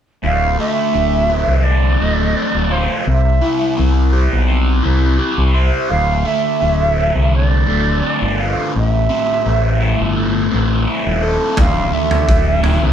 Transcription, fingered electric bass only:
0, 0, Header, 1, 2, 480
1, 0, Start_track
1, 0, Key_signature, -1, "minor"
1, 0, Tempo, 708299
1, 161, Time_signature, 4, 2, 24, 8
1, 8756, End_track
2, 0, Start_track
2, 0, Title_t, "Fingered electric bass"
2, 0, Program_c, 0, 33
2, 162, Note_on_c, 0, 26, 90
2, 378, Note_off_c, 0, 26, 0
2, 644, Note_on_c, 0, 26, 78
2, 967, Note_off_c, 0, 26, 0
2, 999, Note_on_c, 0, 36, 72
2, 1324, Note_off_c, 0, 36, 0
2, 1362, Note_on_c, 0, 26, 80
2, 1578, Note_off_c, 0, 26, 0
2, 1725, Note_on_c, 0, 26, 82
2, 1939, Note_off_c, 0, 26, 0
2, 2083, Note_on_c, 0, 36, 87
2, 2298, Note_off_c, 0, 36, 0
2, 2570, Note_on_c, 0, 36, 85
2, 2890, Note_off_c, 0, 36, 0
2, 2933, Note_on_c, 0, 35, 73
2, 3252, Note_off_c, 0, 35, 0
2, 3290, Note_on_c, 0, 36, 81
2, 3502, Note_off_c, 0, 36, 0
2, 3645, Note_on_c, 0, 36, 82
2, 3859, Note_off_c, 0, 36, 0
2, 4006, Note_on_c, 0, 26, 86
2, 4220, Note_off_c, 0, 26, 0
2, 4488, Note_on_c, 0, 26, 78
2, 4809, Note_off_c, 0, 26, 0
2, 4847, Note_on_c, 0, 36, 76
2, 5168, Note_off_c, 0, 36, 0
2, 5209, Note_on_c, 0, 26, 79
2, 5421, Note_off_c, 0, 26, 0
2, 5571, Note_on_c, 0, 31, 84
2, 5783, Note_off_c, 0, 31, 0
2, 5937, Note_on_c, 0, 33, 90
2, 6146, Note_off_c, 0, 33, 0
2, 6413, Note_on_c, 0, 33, 79
2, 6732, Note_off_c, 0, 33, 0
2, 6781, Note_on_c, 0, 31, 73
2, 7096, Note_off_c, 0, 31, 0
2, 7143, Note_on_c, 0, 33, 78
2, 7349, Note_off_c, 0, 33, 0
2, 7499, Note_on_c, 0, 27, 86
2, 7707, Note_off_c, 0, 27, 0
2, 7850, Note_on_c, 0, 26, 82
2, 8062, Note_off_c, 0, 26, 0
2, 8328, Note_on_c, 0, 26, 83
2, 8649, Note_off_c, 0, 26, 0
2, 8690, Note_on_c, 0, 36, 76
2, 8756, Note_off_c, 0, 36, 0
2, 8756, End_track
0, 0, End_of_file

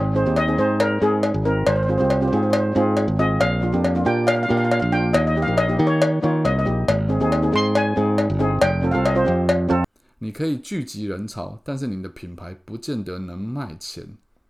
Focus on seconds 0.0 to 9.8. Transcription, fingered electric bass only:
0, 0, Header, 1, 2, 480
1, 0, Start_track
1, 0, Key_signature, -4, "major"
1, 0, Tempo, 434153
1, 1851, Time_signature, 4, 2, 24, 8
1, 10885, End_track
2, 0, Start_track
2, 0, Title_t, "Fingered electric bass"
2, 0, Program_c, 0, 33
2, 0, Note_on_c, 0, 32, 91
2, 256, Note_off_c, 0, 32, 0
2, 290, Note_on_c, 0, 39, 73
2, 612, Note_off_c, 0, 39, 0
2, 644, Note_on_c, 0, 44, 82
2, 1077, Note_off_c, 0, 44, 0
2, 1123, Note_on_c, 0, 44, 83
2, 1451, Note_off_c, 0, 44, 0
2, 1484, Note_on_c, 0, 32, 82
2, 1809, Note_off_c, 0, 32, 0
2, 1844, Note_on_c, 0, 32, 94
2, 2172, Note_off_c, 0, 32, 0
2, 2217, Note_on_c, 0, 36, 77
2, 2536, Note_off_c, 0, 36, 0
2, 2573, Note_on_c, 0, 44, 80
2, 3003, Note_off_c, 0, 44, 0
2, 3049, Note_on_c, 0, 44, 89
2, 3376, Note_off_c, 0, 44, 0
2, 3403, Note_on_c, 0, 32, 89
2, 3729, Note_off_c, 0, 32, 0
2, 3774, Note_on_c, 0, 34, 96
2, 4098, Note_off_c, 0, 34, 0
2, 4131, Note_on_c, 0, 41, 75
2, 4454, Note_off_c, 0, 41, 0
2, 4487, Note_on_c, 0, 46, 84
2, 4921, Note_off_c, 0, 46, 0
2, 4979, Note_on_c, 0, 46, 90
2, 5301, Note_off_c, 0, 46, 0
2, 5331, Note_on_c, 0, 34, 88
2, 5654, Note_off_c, 0, 34, 0
2, 5683, Note_on_c, 0, 39, 98
2, 6012, Note_off_c, 0, 39, 0
2, 6056, Note_on_c, 0, 34, 79
2, 6377, Note_off_c, 0, 34, 0
2, 6404, Note_on_c, 0, 51, 88
2, 6839, Note_off_c, 0, 51, 0
2, 6895, Note_on_c, 0, 51, 90
2, 7110, Note_off_c, 0, 51, 0
2, 7129, Note_on_c, 0, 36, 92
2, 7347, Note_off_c, 0, 36, 0
2, 7373, Note_on_c, 0, 34, 78
2, 7589, Note_off_c, 0, 34, 0
2, 7609, Note_on_c, 0, 32, 93
2, 7935, Note_off_c, 0, 32, 0
2, 7969, Note_on_c, 0, 39, 77
2, 8293, Note_off_c, 0, 39, 0
2, 8329, Note_on_c, 0, 44, 82
2, 8761, Note_off_c, 0, 44, 0
2, 8813, Note_on_c, 0, 44, 82
2, 9137, Note_off_c, 0, 44, 0
2, 9174, Note_on_c, 0, 31, 89
2, 9495, Note_off_c, 0, 31, 0
2, 9530, Note_on_c, 0, 29, 99
2, 9855, Note_off_c, 0, 29, 0
2, 9892, Note_on_c, 0, 36, 76
2, 10214, Note_off_c, 0, 36, 0
2, 10257, Note_on_c, 0, 41, 84
2, 10684, Note_off_c, 0, 41, 0
2, 10729, Note_on_c, 0, 41, 93
2, 10885, Note_off_c, 0, 41, 0
2, 10885, End_track
0, 0, End_of_file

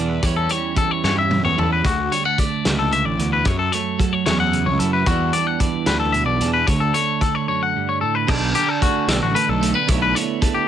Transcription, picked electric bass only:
0, 0, Header, 1, 2, 480
1, 0, Start_track
1, 0, Key_signature, 2, "major"
1, 0, Tempo, 536193
1, 210, Time_signature, 6, 3, 24, 8
1, 9560, End_track
2, 0, Start_track
2, 0, Title_t, "Picked electric bass"
2, 0, Program_c, 0, 34
2, 0, Note_on_c, 0, 40, 75
2, 173, Note_off_c, 0, 40, 0
2, 205, Note_on_c, 0, 40, 89
2, 416, Note_off_c, 0, 40, 0
2, 929, Note_on_c, 0, 43, 86
2, 1280, Note_off_c, 0, 43, 0
2, 1280, Note_on_c, 0, 40, 78
2, 1389, Note_off_c, 0, 40, 0
2, 1415, Note_on_c, 0, 40, 78
2, 1621, Note_off_c, 0, 40, 0
2, 1651, Note_on_c, 0, 38, 99
2, 1859, Note_off_c, 0, 38, 0
2, 2379, Note_on_c, 0, 37, 83
2, 2729, Note_off_c, 0, 37, 0
2, 2729, Note_on_c, 0, 33, 80
2, 2834, Note_off_c, 0, 33, 0
2, 2857, Note_on_c, 0, 38, 77
2, 3063, Note_off_c, 0, 38, 0
2, 3097, Note_on_c, 0, 42, 91
2, 3303, Note_off_c, 0, 42, 0
2, 3823, Note_on_c, 0, 40, 89
2, 4173, Note_on_c, 0, 37, 86
2, 4186, Note_off_c, 0, 40, 0
2, 4277, Note_off_c, 0, 37, 0
2, 4301, Note_on_c, 0, 42, 77
2, 4506, Note_off_c, 0, 42, 0
2, 4535, Note_on_c, 0, 40, 88
2, 4742, Note_off_c, 0, 40, 0
2, 5254, Note_on_c, 0, 38, 90
2, 5612, Note_off_c, 0, 38, 0
2, 5612, Note_on_c, 0, 35, 76
2, 5716, Note_off_c, 0, 35, 0
2, 5731, Note_on_c, 0, 40, 78
2, 5940, Note_off_c, 0, 40, 0
2, 5977, Note_on_c, 0, 38, 88
2, 6183, Note_off_c, 0, 38, 0
2, 7418, Note_on_c, 0, 35, 101
2, 7623, Note_off_c, 0, 35, 0
2, 8126, Note_on_c, 0, 35, 90
2, 8232, Note_off_c, 0, 35, 0
2, 8260, Note_on_c, 0, 33, 92
2, 8360, Note_off_c, 0, 33, 0
2, 8493, Note_on_c, 0, 35, 93
2, 8699, Note_off_c, 0, 35, 0
2, 8856, Note_on_c, 0, 35, 96
2, 9061, Note_off_c, 0, 35, 0
2, 9560, End_track
0, 0, End_of_file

